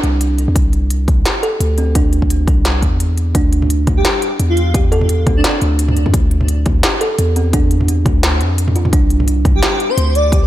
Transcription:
0.03 0.47 C2 medium
0.03 closed hi-hat soft
0.21 closed hi-hat medium
0.38 closed hi-hat soft
0.48 0.55 E2 loud
0.56 1.07 C2 medium
0.56 kick loud
0.56 closed hi-hat medium
0.73 closed hi-hat soft
0.90 closed hi-hat medium
1.08 1.24 C2 loud
1.08 kick loud
1.08 closed hi-hat soft
1.25 1.42 G4 medium
1.25 snare loud
1.25 closed hi-hat medium
1.43 1.60 A4 loud
1.43 closed hi-hat soft
1.60 2.47 D2 loud
1.60 closed hi-hat medium
1.78 1.95 C4 medium
1.78 closed hi-hat soft
1.95 2.12 D4 medium
1.95 kick loud
1.95 closed hi-hat medium
2.13 closed hi-hat soft
2.22 kick medium
2.30 closed hi-hat medium
2.48 2.84 C2 loud
2.48 kick loud
2.48 closed hi-hat soft
2.65 snare loud
2.65 closed hi-hat medium
2.82 3.34 E2 medium
2.82 kick medium
2.82 closed hi-hat soft
3.00 closed hi-hat medium
3.18 closed hi-hat soft
3.35 3.86 D2 medium
3.35 3.52 D4 medium
3.35 kick loud
3.35 closed hi-hat medium
3.53 closed hi-hat soft
3.62 mid tom medium
3.70 closed hi-hat medium
3.87 4.03 D2 loud
3.87 kick loud
3.87 closed hi-hat soft
3.87 mid tom medium
3.97 4.32 G4 medium
4.05 snare loud
4.05 closed hi-hat medium
4.22 closed hi-hat soft
4.40 5.26 E2 loud
4.40 closed hi-hat medium
4.50 4.70 F4 medium
4.57 closed hi-hat soft
4.74 4.91 G4 medium
4.74 kick loud
4.74 closed hi-hat medium
4.92 5.09 A4 loud
4.92 closed hi-hat soft
5.01 mid tom medium
5.09 closed hi-hat medium
5.27 5.43 D2 loud
5.27 5.43 C4 medium
5.27 kick loud
5.27 closed hi-hat soft
5.27 mid tom soft
5.37 5.42 D4 medium
5.44 5.61 D4 medium
5.44 5.51 D4 medium
5.44 snare loud
5.44 closed hi-hat medium
5.61 6.05 D2 medium
5.61 closed hi-hat soft
5.79 closed hi-hat medium
5.88 mid tom medium
5.97 closed hi-hat soft
6.06 6.13 F2 loud
6.06 mid tom medium
6.14 6.65 D2 medium
6.14 kick loud
6.14 closed hi-hat medium
6.31 closed hi-hat soft
6.41 mid tom medium
6.48 closed hi-hat medium
6.66 6.82 D2 loud
6.66 kick loud
6.66 closed hi-hat soft
6.66 mid tom soft
6.83 7.01 G4 medium
6.83 snare loud
6.83 closed hi-hat medium
7.01 7.18 A4 loud
7.01 closed hi-hat soft
7.19 8.05 E2 loud
7.19 closed hi-hat medium
7.36 7.53 C4 medium
7.36 closed hi-hat soft
7.53 7.70 D4 medium
7.53 kick loud
7.53 closed hi-hat medium
7.71 closed hi-hat soft
7.81 mid tom soft
7.88 closed hi-hat medium
8.06 8.42 D2 loud
8.06 kick loud
8.06 closed hi-hat soft
8.06 mid tom soft
8.23 snare loud
8.23 closed hi-hat medium
8.41 8.92 F2 medium
8.41 closed hi-hat soft
8.58 closed hi-hat medium
8.68 mid tom medium
8.76 8.92 F4 medium
8.76 closed hi-hat soft
8.85 mid tom medium
8.93 9.44 C2 loud
8.93 9.10 D4 medium
8.93 kick loud
8.93 closed hi-hat medium
9.10 closed hi-hat soft
9.20 mid tom soft
9.28 closed hi-hat medium
9.45 9.61 C2 loud
9.45 kick loud
9.45 closed hi-hat soft
9.45 mid tom soft
9.55 9.89 G4 medium
9.63 snare loud
9.63 closed hi-hat medium
9.80 closed hi-hat soft
9.89 10.10 C5 medium
9.97 10.46 D2 loud
9.97 closed hi-hat medium
10.15 10.36 D5 medium
10.15 closed hi-hat soft
10.32 10.46 G4 medium
10.32 kick loud
10.32 closed hi-hat medium

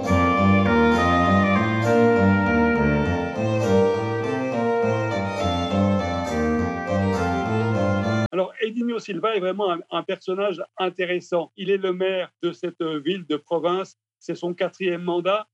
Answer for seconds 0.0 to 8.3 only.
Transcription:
0.03 0.36 F2 medium
0.03 0.34 A#3 medium
0.03 0.92 F4 medium
0.03 1.86 F4 medium
0.03 0.93 A#4 medium
0.03 0.68 D5 loud
0.08 0.34 F2 medium
0.37 0.68 G2 medium
0.37 0.64 G2 medium
0.66 0.93 D#2 medium
0.66 0.96 D#2 medium
0.66 0.96 A#4 medium
0.92 1.23 C4 medium
0.92 1.82 F4 medium
0.92 1.82 A4 medium
0.96 1.27 F2 medium
0.96 1.23 F2 medium
0.96 1.45 D#5 loud
1.26 1.58 G2 medium
1.26 1.53 G2 medium
1.44 1.57 D5 medium
1.56 1.83 A2 medium
1.56 1.88 A2 medium
1.56 1.85 C5 medium
1.82 3.59 D4 medium
1.82 3.60 F4 medium
1.82 3.61 A#4 medium
1.82 3.32 A#4 medium
1.86 2.16 A#2 medium
1.86 2.13 A#2 medium
1.86 2.74 D4 medium
2.16 2.43 G2 medium
2.16 2.45 G2 medium
2.47 2.73 D#2 medium
2.47 2.75 D#2 medium
2.76 3.05 D2 medium
2.76 3.02 D2 medium
2.76 3.32 A4 medium
3.06 3.14 F2 medium
3.06 3.32 F2 medium
3.35 3.64 A2 medium
3.35 3.62 A2 medium
3.35 3.65 C5 medium
3.60 3.91 D4 soft
3.60 5.36 G4 soft
3.60 5.36 A#4 soft
3.60 4.23 A#4 medium
3.64 3.92 G2 soft
3.64 3.73 G2 medium
3.64 4.49 G4 medium
3.94 4.23 A2 soft
3.94 4.21 A2 soft
4.23 4.52 C3 soft
4.23 4.51 C3 soft
4.23 4.38 A4 medium
4.39 4.55 C5 medium
4.52 4.79 A#2 soft
4.52 4.61 A#2 medium
4.52 4.82 A#4 medium
4.52 5.40 A#4 medium
4.83 5.11 A2 soft
4.83 5.09 A2 soft
4.83 5.10 C5 medium
5.11 5.38 G2 soft
5.11 5.20 G2 soft
5.11 5.17 D5 medium
5.26 5.42 D#5 medium
5.36 6.24 D4 soft
5.36 6.25 A4 soft
5.40 5.67 F2 soft
5.40 5.69 F2 medium
5.40 6.27 A4 medium
5.40 5.73 F5 medium
5.70 5.99 G2 medium
5.70 5.97 G2 soft
5.70 6.01 C5 medium
5.99 6.26 F2 soft
5.99 6.29 F2 medium
5.99 6.29 D5 medium
6.25 7.12 D#4 soft
6.25 7.12 G4 soft
6.25 7.13 C5 soft
6.29 6.55 D#2 soft
6.29 6.58 D#2 medium
6.29 7.15 G4 medium
6.58 6.66 F2 medium
6.58 6.85 F2 soft
6.86 7.15 G2 medium
6.86 7.14 G2 soft
6.86 7.00 C5 medium
7.01 7.17 A#4 medium
7.13 7.44 F2 medium
7.13 7.43 F2 soft
7.13 7.71 C4 soft
7.13 8.26 F4 soft
7.13 8.26 A4 soft
7.13 7.31 A4 medium
7.17 8.26 F4 medium
7.31 7.45 G4 medium
7.45 7.75 A2 medium
7.45 7.72 A2 soft
7.45 7.61 A4 medium
7.60 7.73 A#4 medium
7.73 8.04 G2 medium
7.73 8.01 G2 soft
7.73 8.02 C5 medium
8.02 8.26 A2 medium
8.02 8.26 A2 soft
8.02 8.26 D5 medium

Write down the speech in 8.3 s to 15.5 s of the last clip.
Alors, Edinho Silva est vraiment un, un, personnage intéressant. Il est le maire de cette euh, ville de province. C'est son quatrième mandat.